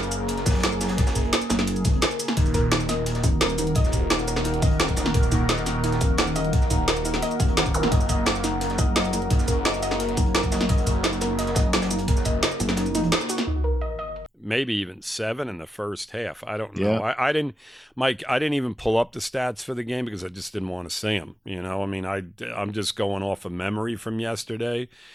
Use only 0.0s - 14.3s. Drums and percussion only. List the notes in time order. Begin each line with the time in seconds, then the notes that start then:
0.03 shaker
0.12 closed hi-hat, shaker
0.28 closed hi-hat
0.37 snare, closed hi-hat
0.46 kick, snare, closed hi-hat, shaker
0.50 snare, closed hi-hat
0.55 snare, closed hi-hat
0.59 snare, closed hi-hat
0.63 snare, closed hi-hat
0.72 shaker
0.81 snare, closed hi-hat, shaker
0.88 snare, closed hi-hat
0.98 kick, snare, closed hi-hat
1.07 snare, closed hi-hat, shaker
1.15 kick, closed hi-hat, shaker
1.25 closed hi-hat
1.33 snare, closed hi-hat
1.41 closed hi-hat, shaker
1.49 snare, closed hi-hat, shaker
1.59 snare
1.67 closed hi-hat
1.76 closed hi-hat, shaker
1.84 kick, closed hi-hat, shaker
1.93 closed hi-hat
2.02 snare, closed hi-hat
2.11 shaker
2.20 closed hi-hat, shaker
2.28 snare, closed hi-hat
2.37 kick, closed hi-hat
2.46 closed hi-hat, shaker
2.54 kick, closed hi-hat, shaker
2.72 snare, closed hi-hat
2.80 shaker
2.89 snare, closed hi-hat, shaker
3.06 closed hi-hat
3.15 snare, closed hi-hat
3.24 kick, closed hi-hat, shaker
3.41 snare, closed hi-hat
3.50 shaker
3.58 closed hi-hat, shaker
3.67 closed hi-hat
3.75 kick, closed hi-hat
3.84 snare, shaker
3.92 kick, closed hi-hat, shaker
4.10 snare, closed hi-hat
4.19 shaker
4.28 closed hi-hat, shaker
4.36 snare, closed hi-hat
4.44 closed hi-hat
4.54 closed hi-hat
4.62 kick, closed hi-hat, shaker
4.71 closed hi-hat
4.79 snare, closed hi-hat
4.88 kick, shaker
4.96 snare, closed hi-hat, shaker
5.06 snare, closed hi-hat
5.14 kick, closed hi-hat
5.23 closed hi-hat, shaker
5.32 kick, closed hi-hat, shaker
5.49 snare, closed hi-hat
5.58 shaker
5.66 snare, closed hi-hat, shaker
5.84 closed hi-hat
5.92 snare, closed hi-hat
6.01 kick, closed hi-hat, shaker
6.18 snare, closed hi-hat
6.27 shaker
6.36 closed hi-hat, shaker
6.44 closed hi-hat
6.53 kick, closed hi-hat
6.61 snare, shaker
6.70 kick, closed hi-hat, shaker
6.88 snare, closed hi-hat
6.96 closed hi-hat, shaker
7.05 closed hi-hat, shaker
7.14 snare, closed hi-hat
7.22 closed hi-hat
7.31 closed hi-hat, shaker
7.39 kick, closed hi-hat, shaker
7.48 closed hi-hat
7.57 snare, closed hi-hat
7.66 kick, shaker
7.74 closed hi-hat, shaker
7.83 snare, closed hi-hat
7.92 kick, closed hi-hat
8.01 shaker
8.09 kick, closed hi-hat, shaker
8.26 snare, closed hi-hat
8.35 shaker
8.44 snare, closed hi-hat, shaker
8.61 closed hi-hat
8.70 snare, closed hi-hat
8.78 kick, closed hi-hat, shaker
8.96 snare, closed hi-hat
9.05 shaker
9.13 closed hi-hat, shaker
9.22 closed hi-hat
9.30 kick, closed hi-hat
9.38 snare, shaker
9.48 kick, closed hi-hat, shaker
9.65 snare, closed hi-hat
9.74 shaker
9.82 closed hi-hat, shaker
9.91 snare
10.00 closed hi-hat
10.09 closed hi-hat
10.17 kick, closed hi-hat, shaker
10.26 closed hi-hat
10.35 snare, closed hi-hat
10.43 kick, shaker
10.52 snare, closed hi-hat, shaker
10.61 snare, closed hi-hat
10.69 kick, closed hi-hat
10.78 closed hi-hat, shaker
10.87 kick, closed hi-hat, shaker
11.03 snare, closed hi-hat
11.13 shaker
11.21 snare, closed hi-hat, shaker
11.39 closed hi-hat
11.47 snare, closed hi-hat
11.55 kick, snare, closed hi-hat, shaker
11.73 snare, closed hi-hat
11.82 snare, closed hi-hat, shaker
11.91 closed hi-hat, shaker
11.98 closed hi-hat
12.08 kick, closed hi-hat
12.17 snare, shaker
12.25 kick, closed hi-hat, shaker
12.43 snare, closed hi-hat
12.51 closed hi-hat, shaker
12.60 closed hi-hat, shaker
12.68 snare
12.77 snare, closed hi-hat
12.86 closed hi-hat, shaker
12.95 closed hi-hat, shaker
13.04 closed hi-hat
13.12 snare, closed hi-hat
13.21 shaker
13.29 closed hi-hat, shaker
13.38 snare, closed hi-hat
13.47 closed hi-hat
13.64 closed hi-hat
13.81 closed hi-hat
13.99 closed hi-hat
14.16 closed hi-hat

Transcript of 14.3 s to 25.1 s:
maybe even seven in the first half. I don't know. Yeah. I, I, didn't, Mike. I didn't even pull up the stats for the game because I just didn't want to see them. You know, I mean, I I'm just going off of memory from yesterday,